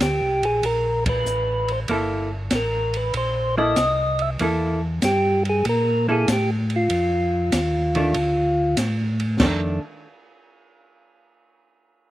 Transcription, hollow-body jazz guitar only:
1.89 A#3 E4 A4
3.58 A#3 E4 A4
4.41 A#3 E4 A4
6.09 A#3 E4 A4
7.96 D#3 A3 D4
9.40 D#3 A3 D4

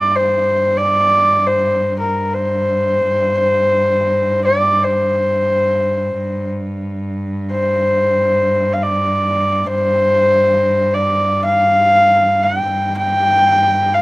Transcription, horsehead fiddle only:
Already playing: D5
0.16 C5
0.77 D5
1.47 C5
1.99 A#4
2.34 C5
4.45 D5
4.84 C5
7.51 C5
8.73 F5
8.82 D5
9.66 C5
10.94 D5
11.45 F5
12.43 G5
12.97 G5
13.94 F5

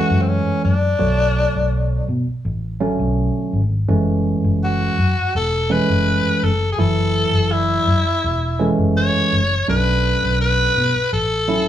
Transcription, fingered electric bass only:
0.10 F#2
0.65 F#2
1.01 B1
1.55 B1
2.09 B2
2.27 muted fingered electric bass stroke
2.45 A1
2.99 B1
3.53 G#1
3.89 F#1
4.44 F#1
4.99 F#2
5.17 muted fingered electric bass stroke
5.35 E1
5.90 F#1
6.43 F#1
6.79 F#1
7.33 F#1
7.87 F#2
8.06 muted fingered electric bass stroke
8.24 E1
8.78 F#1
9.32 F#1
9.68 B1
10.23 B1
10.77 B2
10.95 muted fingered electric bass stroke
11.13 A1

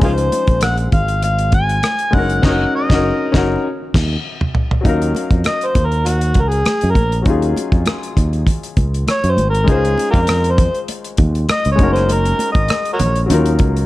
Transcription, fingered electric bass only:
0.02 C#2
0.48 A#1
0.93 G#1
2.14 F#1
2.44 F#1
2.91 F#1
3.35 F#1
3.95 D#2
4.85 D#2
5.31 F2
5.75 D#2
6.36 C#2
6.83 F#2
6.96 A#1
7.26 D#2
7.72 F2
8.17 D#2
8.77 C#2
9.24 F#2
9.38 G#1
9.68 C#2
10.14 F2
11.18 D#2
11.66 C#2
11.79 F#1
12.55 G#1
13.01 A#1
13.31 D#2
13.60 C#2

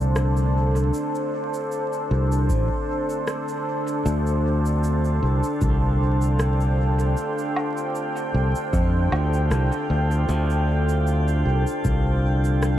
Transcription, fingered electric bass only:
Already playing: C2
2.11 C2
2.50 A1
4.06 D2
5.23 C2
5.61 C2
8.34 C2
8.73 F2
9.12 D2
9.51 C2
9.90 D2
10.29 D2
11.45 C2
11.85 C2

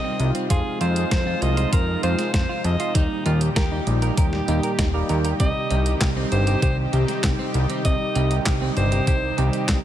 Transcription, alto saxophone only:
Already playing: D#5
0.50 G#4
0.81 C5
1.11 C5
1.42 D#5
1.73 A#4
2.03 C5
2.34 C5
2.65 D#5
2.95 D#4
3.26 F4
3.56 G4
4.18 G4
5.40 D#5
6.32 C5
6.63 C5
6.93 G4
7.85 D#5
8.77 C5
9.08 C5
9.38 G4

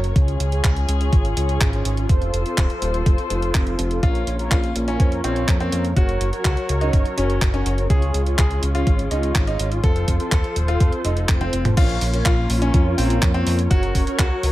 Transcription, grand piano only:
4.03 F4
4.52 F4
4.88 C#4
5.24 C4
5.60 C4
5.97 F#4
6.45 F#4
6.81 D#4
7.17 C#4
7.54 C#4
7.90 G#4
8.38 G#4
8.75 F4
9.11 D#4
9.47 D#4
9.84 A4
10.32 A4
10.68 F4
11.05 D#4
11.41 C4
11.77 F4
12.25 F4
12.62 C#4
12.98 C4
13.34 C4
13.70 F#4
14.19 F#4

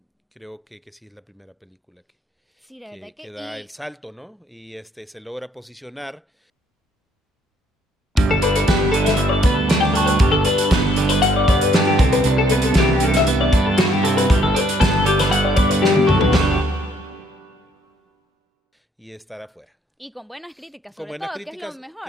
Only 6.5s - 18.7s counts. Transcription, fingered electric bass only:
8.17 G1
8.68 G1
9.44 D2
10.21 G1
10.71 G1
11.48 G2
11.99 C2
12.25 C2
12.76 C2
13.53 G2
14.30 G1
14.82 G1
15.57 G2
16.10 B1
16.33 G1

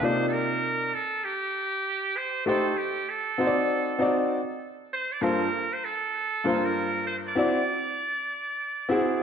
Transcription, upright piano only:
Already playing: A4 F5
0.01 C3 A#3 D#4 F4 D5
2.46 A3 D#4 G4 C5
3.38 C4 D#4 F#4 C5
3.47 D5
3.99 C4 D#4 F#4 D5
5.21 G2 A#3 F4 A4 C5
6.44 G2 A#3 F4 A#4 C5
7.35 C4 E4 F#4 D5
8.89 C4 E4 F#4 G#4

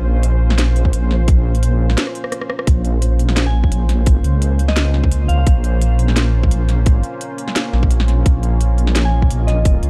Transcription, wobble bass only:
Already playing: A#1
0.93 A#1
2.67 A#1
3.72 A#1
4.08 A1
4.24 C#2
5.29 C#2
5.47 A#1
6.52 A#1
7.73 A#1
8.26 A#1
9.31 A#1
9.83 C#2

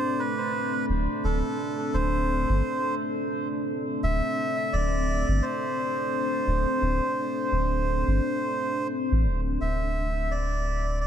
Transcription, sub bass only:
0.89 D1
1.24 D1
1.94 D1
2.49 G1
4.03 D1
4.73 D1
5.28 G1
6.47 D1
6.82 D1
7.52 D1
8.07 G1
9.12 A1
9.26 D1
9.61 D1

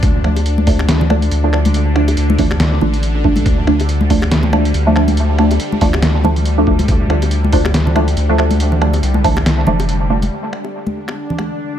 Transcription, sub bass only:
0.03 D2
1.31 D2
2.17 D2
2.81 A1
3.46 D2
4.74 D2
5.81 D2
6.67 D2
6.88 D2
8.17 D2
9.03 C2
9.67 F1

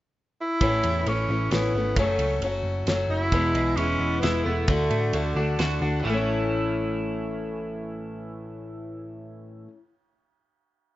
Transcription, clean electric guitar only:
3.33 E2
3.55 G#3
3.78 E3
4.00 B3
4.23 E4
4.46 B3
4.69 D3
4.90 A3
5.14 D3
5.36 D4
5.59 F#4
5.82 D4
6.03 A2 E3 A3 C#4 E4

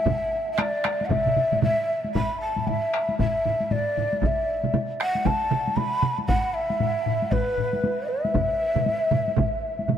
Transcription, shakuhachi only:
Already playing: E5
0.52 E5
0.58 D5
1.05 F#5
1.10 E5
1.63 E5
2.15 B5
2.41 A5
2.68 E5
3.19 E5
3.71 D5
4.26 E5
5.02 F#5
5.26 A5
5.76 B5
6.28 F#5
6.54 E5
7.32 B4
8.08 E5

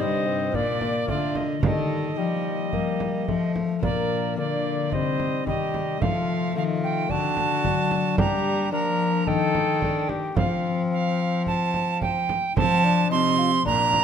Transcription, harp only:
Already playing: C3 C4 D#5
0.00 G2 D#4
0.51 A#2 A#3 F4
1.05 D3 A#3 F4
1.59 D#3 A#3 D#4 G4
2.14 A#3 D#4 G4
2.18 F3
2.73 G3
3.28 F3
3.79 A#2 A#3 D4 F4
4.34 D3 A#3 D4 F4
4.89 C3 C4 D#4
5.44 D#3 C4 D#4
5.97 F3 A3 C4
6.52 D#3 A3 C4
7.05 A3 C4 D4
7.10 D3
7.63 F#3
8.15 G3 A#3 D4
8.70 F3 A#3 D4
9.24 D#3 A#3 D#4
10.34 F3 A3 C4
12.56 F3
13.11 C3 C4 F4
13.65 A#2

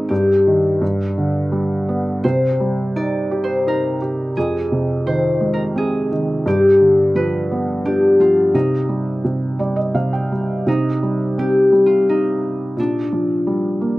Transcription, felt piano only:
Already playing: G#2 D#3 C4 D#4
0.11 G2
0.47 D#3
0.82 G2
1.18 D3
1.52 G3
1.89 B3
2.25 C3
2.60 G3
2.96 D#4
3.31 G4
3.67 D#4
4.02 G4
4.37 F2
4.72 C3
5.06 D#3
5.40 G#3
5.76 C4
6.12 D#3
6.46 G2
6.80 D3
7.15 F3
7.51 B3
7.86 D4
8.20 F3
8.54 C3
8.89 G3
9.24 C3
9.59 G3 D5
9.76 D#5
9.94 C3 F5
10.13 G5
10.32 G3
10.67 C3
11.03 G3
11.38 C4
11.72 G3
12.77 A#2
13.13 F3
13.47 G3
13.81 A#3

